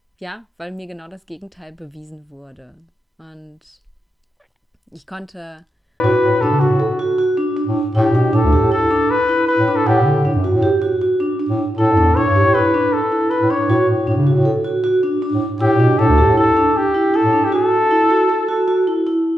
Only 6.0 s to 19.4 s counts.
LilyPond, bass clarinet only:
\new Staff \with { instrumentName = "Bass clarinet" } { \clef bass \time 5/4 \key a \mixolydian \tempo 4 = 157 a,16 r16 a,8 a,16 cis8 a,8 r2 a,8 r16 | a,8 b,8 a,16 d,8 a,8 r2 a,8 r16 | a,8 d8 a,16 fis,8 a,8 r2 a,8 r16 | a,8 e,8 a,16 g,8 a,8 r2 a,8 r16 |
a,16 r16 a,8 a,16 cis8 a,8 r2 a,8 r16 | a,8 b,8 a,16 d,8 a,8 r2 a,8 r16 | r1 r4 | }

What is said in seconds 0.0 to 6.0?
ja, weil mir genau das Gegenteil bewiesen wurde. Und ich konnte